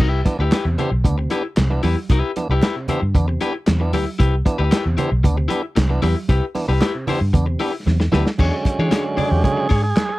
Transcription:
0.00 C2 C3 E4 G4 B4, kick, crash, muted conga
0.25 E3 B3 D4, muted clean electric guitar stroke, kick, closed hi-hat, muted conga
0.39 D2 B3 D4 E4 G4 B4
0.52 B3 D4 E4 G4 B4, snare, clap, closed hi-hat, high conga
0.65 E2 C3, muted clean electric guitar stroke
0.78 E3 B3 D4 E4 G4 C5, closed hi-hat, low conga
0.91 B1, muted clean electric guitar stroke
1.04 D2 B3 D4, muted clean electric guitar stroke, kick, closed hi-hat, muted conga, low conga
1.18 C3, muted clean electric guitar stroke
1.30 B3 D4 E4 G4 B4, closed hi-hat, muted conga
1.44 muted clean electric guitar stroke
1.56 C2 C3, muted clean electric guitar stroke, snare, clap, closed hi-hat, high conga
1.70 E3 B3 D4, muted clean electric guitar stroke
1.83 E2 B3 D4 E4 G4 B4, open hi-hat, high conga
1.97 muted clean electric guitar stroke
2.09 C2 C3 E4 G4 B4, kick, closed hi-hat, muted conga
2.36 E3 B3 D4, muted clean electric guitar stroke, closed hi-hat, muted conga
2.49 C2 B3 D4 E4 G4 B4
2.62 B3 D4 E4 G4 B4, snare, clap, closed hi-hat, high conga
2.75 C3, muted clean electric guitar stroke
2.88 E3 B3 D4 E4 G4 C5, muted fingered electric bass stroke, closed hi-hat, low conga
3.02 G2, muted clean electric guitar stroke
3.14 E2 B3 D4, muted clean electric guitar stroke, kick, closed hi-hat, low conga
3.28 C3, muted clean electric guitar stroke
3.41 B3 D4 E4 G4 B4, closed hi-hat, muted conga
3.55 muted clean electric guitar stroke
3.66 E2 C3, muted clean electric guitar stroke, snare, clap, closed hi-hat, high conga
3.80 E3 B3 D4, muted clean electric guitar stroke
3.93 D2 B3 D4 E4 G4 B4, open hi-hat, high conga
4.06 muted clean electric guitar stroke
4.19 C2 C3 E4 G4 B4, kick, closed hi-hat, muted conga
4.45 E3 B3 D4, muted clean electric guitar stroke, kick, closed hi-hat, muted conga
4.58 D2 B3 D4 E4 G4 B4
4.71 B3 D4 E4 G4 B4, snare, clap, closed hi-hat, high conga
4.85 E2 C3, muted clean electric guitar stroke
4.97 E3 B3 D4 E4 G4 C5, closed hi-hat, low conga
5.11 B1, muted clean electric guitar stroke
5.24 D2 B3 D4, muted clean electric guitar stroke, kick, closed hi-hat, low conga
5.37 C3, muted clean electric guitar stroke
5.48 B3 D4 E4 G4 B4, closed hi-hat, muted conga
5.62 muted clean electric guitar stroke
5.76 C2 C3, muted clean electric guitar stroke, snare, clap, closed hi-hat, high conga
5.89 E3 B3 D4, muted clean electric guitar stroke
6.02 E2 B3 D4 E4 G4 B4, open hi-hat, high conga
6.16 muted clean electric guitar stroke
6.28 C2 C3 E4 G4 B4, kick, closed hi-hat, muted conga
6.55 E3 B3 D4, muted clean electric guitar stroke, open hi-hat, muted conga
6.68 C2 B3 D4 E4 G4 B4
6.81 B3 D4 E4 G4 B4, snare, clap, closed hi-hat, high conga
6.94 C3, muted clean electric guitar stroke
7.07 E3 B3 D4 E4 G4 C5, muted fingered electric bass stroke, open hi-hat, low conga
7.21 G2, muted clean electric guitar stroke
7.33 E2 B3 D4, muted clean electric guitar stroke, kick, closed hi-hat, muted conga, low conga
7.46 C3, muted clean electric guitar stroke
7.59 B3 D4 E4 G4 B4, open hi-hat, muted conga
7.74 muted clean electric guitar stroke
7.86 E2 C3, muted clean electric guitar stroke, snare, high conga
8.00 muted clean electric guitar stroke, snare
8.12 D2 E3 B3 D4 E4 G4 B4, snare, high conga
8.25 B3 D4, muted clean electric guitar stroke, snare
8.38 E2 D3 F#3 G#3 C#4 D4 G#4 C#5, kick, crash, muted conga
8.65 muted fingered electric bass stroke, muted clean electric guitar stroke, kick, closed hi-hat, muted conga
8.79 E3 D4 G#4 C#5
8.91 D4 G#4 C#5, snare, clap, closed hi-hat, high conga
9.05 muted clean electric guitar stroke
9.17 D4 G#4 D5, muted fingered electric bass stroke, open hi-hat, low conga
9.31 E2 G4, muted clean electric guitar stroke
9.43 D3 F#3 G#3 C#4 G#4, muted clean electric guitar stroke, kick, closed hi-hat, low conga
9.57 muted clean electric guitar stroke
9.69 G#2 D4 G#4 C#5, kick, open hi-hat, muted conga
9.82 G#4, muted clean electric guitar stroke
9.96 muted clean electric guitar stroke, snare, clap, closed hi-hat, high conga
10.09 muted clean electric guitar stroke

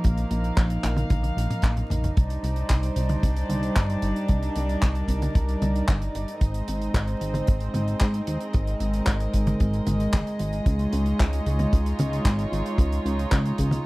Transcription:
Already playing: F3 A#3 D#4 A#4
0.04 A#1 F5, kick, closed hi-hat
0.18 closed hi-hat
0.31 A#1, closed hi-hat
0.44 closed hi-hat
0.57 A#1, kick, clap, closed hi-hat
0.70 closed hi-hat
0.83 A#1, kick, clap, closed hi-hat
0.97 closed hi-hat, high tom
1.10 A#1, kick, closed hi-hat, high tom
1.23 closed hi-hat, high tom
1.37 A#1, closed hi-hat
1.50 closed hi-hat, mid tom
1.62 A#1, kick, clap, closed hi-hat, mid tom
1.77 closed hi-hat, mid tom
1.90 A#1, closed hi-hat, mid tom
2.04 closed hi-hat, mid tom
2.16 C2 G3 D4 C5 D5, kick, closed hi-hat
2.30 closed hi-hat
2.43 C2, closed hi-hat
2.56 closed hi-hat
2.70 C2, kick, clap, closed hi-hat
2.83 closed hi-hat
2.96 C2, closed hi-hat
3.09 closed hi-hat, high tom
3.23 C2, kick, closed hi-hat
3.37 closed hi-hat
3.49 C2, closed hi-hat, high tom
3.63 closed hi-hat
3.76 G1, kick, clap, closed hi-hat
3.90 closed hi-hat
4.02 G1, closed hi-hat
4.16 closed hi-hat
4.28 C2 A#4, kick, closed hi-hat
4.43 closed hi-hat
4.56 C2, closed hi-hat
4.69 closed hi-hat
4.82 C2, kick, clap, closed hi-hat
4.95 closed hi-hat
5.08 C2, kick, closed hi-hat
5.22 closed hi-hat, high tom
5.35 C2, kick, closed hi-hat
5.49 closed hi-hat
5.62 C2, closed hi-hat, high tom
5.76 closed hi-hat
5.88 G1, kick, clap, closed hi-hat, high tom
6.02 closed hi-hat
6.15 G1, closed hi-hat
6.28 closed hi-hat
6.41 G#1 G#3 C4 C5 D#5, kick, closed hi-hat
6.54 closed hi-hat
6.68 G#1, closed hi-hat
6.82 closed hi-hat
6.94 G#1, kick, clap, closed hi-hat
7.08 closed hi-hat
7.21 G#1, closed hi-hat
7.34 closed hi-hat, high tom
7.47 G#1, kick, closed hi-hat
7.60 closed hi-hat
7.74 G#1, closed hi-hat, high tom
7.88 closed hi-hat
8.00 G#2, kick, clap, closed hi-hat
8.14 closed hi-hat
8.27 D#2, closed hi-hat
8.41 closed hi-hat
8.53 G#1 A#4, kick, closed hi-hat
8.67 closed hi-hat
8.80 G#1, closed hi-hat
8.94 closed hi-hat
9.06 G#1, kick, clap, closed hi-hat
9.20 closed hi-hat
9.34 G#1, kick, closed hi-hat
9.47 closed hi-hat, high tom
9.60 G#1, kick, closed hi-hat
9.73 closed hi-hat
9.87 G#1, closed hi-hat, high tom
10.00 closed hi-hat
10.13 G#1, kick, clap, closed hi-hat, high tom
10.27 closed hi-hat
10.39 G#1, closed hi-hat
10.53 closed hi-hat
10.66 C#2 D#4 F4 C#5, kick, closed hi-hat
10.79 closed hi-hat
10.93 C#2, closed hi-hat
11.06 closed hi-hat
11.20 C#2, kick, clap, closed hi-hat
11.33 closed hi-hat
11.46 C#2, closed hi-hat
11.59 closed hi-hat, high tom
11.73 C#2, kick, closed hi-hat
11.86 closed hi-hat
11.99 C#2, closed hi-hat, high tom
12.13 closed hi-hat
12.25 G#1, kick, clap, closed hi-hat
12.39 closed hi-hat
12.52 G#1, closed hi-hat
12.66 closed hi-hat
12.78 C#2, kick, closed hi-hat
12.92 closed hi-hat
13.05 C#2, closed hi-hat
13.19 closed hi-hat
13.32 C#2, kick, clap, closed hi-hat
13.46 closed hi-hat
13.58 C#2, kick, closed hi-hat
13.71 closed hi-hat, high tom

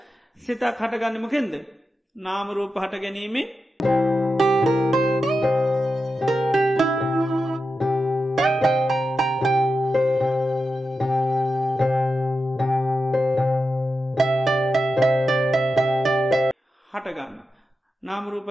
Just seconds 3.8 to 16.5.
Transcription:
3.82 C3 G3 E4 G4 C5
4.40 G4
4.61 C3 E4
4.66 A#4
4.93 C5
5.23 D#5
5.42 C3 C5
6.21 C3 G4
6.28 A#4
6.54 G4
6.76 E4
7.01 C3
7.80 C3 G4
8.38 D#5 G5
8.61 C3 C5 D#5 G5
8.89 G5 A#5
9.19 G5 A#5
9.41 C3 G4 G5
9.94 C5
10.20 C3
11.00 C3 G4
11.79 C3 C5
12.59 C3 G4
13.13 C5
13.37 C3
14.17 C3 G4 E5
14.47 D5
14.74 E5
14.97 C3 C5
15.02 E5
15.28 D5
15.53 E5
15.76 C3 G4 E5
16.05 D5
16.31 C5 E5

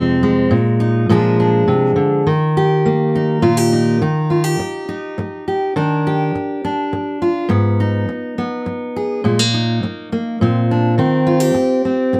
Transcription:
Already playing: F2 C3 F3 G#3 C4
0.23 G#3
0.51 A#2
0.80 D#4
1.09 A#2 F3 G#3 D4 G#4
1.40 D4
1.68 C3
1.96 D3
2.27 D#3
2.57 G4
2.86 A#3
3.15 D#4
3.42 A#2 F4
3.57 G4
3.73 D#4
4.01 D#3 D#4
4.30 F4
4.44 G4
4.59 muted steel-string acoustic guitar stroke
4.89 D#4
5.18 muted steel-string acoustic guitar stroke
5.48 G4
5.76 D#3 D4
6.07 G4
6.35 muted steel-string acoustic guitar stroke
6.65 D4
6.93 muted steel-string acoustic guitar stroke
7.22 F4
7.49 G#2 B3
7.80 D#4
8.09 muted steel-string acoustic guitar stroke
8.38 B3
8.66 muted steel-string acoustic guitar stroke
8.96 G#4
9.24 A#2 G#3
9.39 A#3
9.54 D#4
9.83 muted steel-string acoustic guitar stroke
10.12 A#3
10.41 A#2 C4
10.71 D4
10.98 D#3 C4
11.27 F4
11.40 G4
11.54 muted steel-string acoustic guitar stroke
11.85 C4
12.13 muted steel-string acoustic guitar stroke

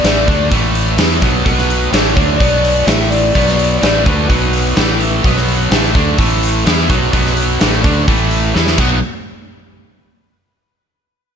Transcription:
Already playing: D5
0.04 A1 A2 E3 A3, snare, open hi-hat
0.28 D2 D3 A3 D4, kick, open hi-hat
0.51 A1 A2 E3 A3, kick, open hi-hat
0.75 open hi-hat
0.97 E2 E3 B3 E4, snare, open hi-hat
1.22 B1 B2 F#3 B3, kick, open hi-hat
1.45 B1 B2 F#3 B3 B4, kick, open hi-hat
1.58 snare
1.70 open hi-hat
1.92 A1 A2 E3 A3 C#5, snare, open hi-hat
2.15 D2 D3 A3 D4 C#5, kick, open hi-hat
2.39 B1 B2 F#3 B3 D5, kick, open hi-hat
2.65 open hi-hat
2.86 A1 A2 E3 A3 E5, snare, open hi-hat
3.10 D5, open hi-hat
3.34 B1 B2 F#3 B3, kick, open hi-hat
3.48 snare
3.59 open hi-hat
3.78 A1 A2 E3 D5
3.83 A3, snare, open hi-hat
4.04 D2 D3 A3 D4 B4, kick, open hi-hat
4.29 B1 B2 F#3 B3, kick, open hi-hat
4.53 open hi-hat
4.76 A1 A2 E3 A3, snare, open hi-hat
5.01 open hi-hat
5.24 B1 B2 F#3 B3, kick, open hi-hat
5.37 snare
5.48 open hi-hat
5.71 A1 A2 E3 A3, snare, open hi-hat
5.95 D2 D3 A3 D4, kick, open hi-hat
6.18 A1 A2 E3 A3, kick, open hi-hat
6.43 open hi-hat
6.65 E2 E3 B3 E4, snare, open hi-hat
6.89 B1 B2 F#3 B3, kick, open hi-hat
7.12 B1 B2 F#3 B3, kick, open hi-hat
7.25 snare
7.37 open hi-hat
7.61 A1 A2 E3 A3, snare, open hi-hat
7.84 D2 D3 A3 D4, kick, open hi-hat
8.07 A1 A2 E3 A3, kick, open hi-hat
8.31 open hi-hat
8.55 E2 E3 B3 E4, snare
8.67 snare
8.78 B1 B2 F#3 B3, kick, crash

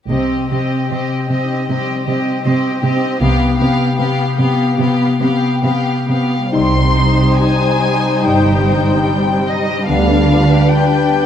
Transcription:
0.08 C2 C3 C4 G4 D#5
0.37 C4
0.49 C3 C4 G4 D#5
0.65 G4
0.88 C3 C4 G4 C5 D#5
1.18 G4
1.28 C3 C4 G4 D#5
1.44 D#4
1.68 C3 G3 C4 G4 D#5
1.94 C4
2.04 C3 C4 G4 D#5
2.19 G4
2.43 C3 C4 G4 C5 D#5
2.71 G4
2.81 C3 C4 G4 D#5
2.96 D#4
3.19 C2 C3 B3 G4 F5
3.47 B3
3.57 C3 B3 G4 F5
3.73 G4
3.95 C3 B3 G4 B4 F5
4.25 G4
4.36 C3 B3 G4 F5
4.53 F4
4.77 C3 B3 G4 F5
5.07 B3
5.19 C3 B3 G4 F5
5.36 G4
5.62 C3 B3 G4 B4 F5
5.93 G4
6.08 C3 B3 G4 F5
6.24 F4
6.52 C2 C3 G3 D#4 C6
6.56 G3 C5
6.76 C4
6.97 C4 D#4
7.18 G4
7.38 D#4 G4 G#5
7.59 C4
7.81 G3 D#4
8.01 C4
8.20 G1 G2 G3 D#4 G5
8.42 G4
8.62 C4 D#4
8.83 C4
9.02 G3 G4
9.25 C4
9.45 D#4 D#5
9.67 G4
9.86 D2 D3 G3 B3 D4 B4 F5
10.08 D4
10.29 D4 F4
10.50 G4
10.68 F4 B4 G5
10.87 D4
11.08 B3 G4

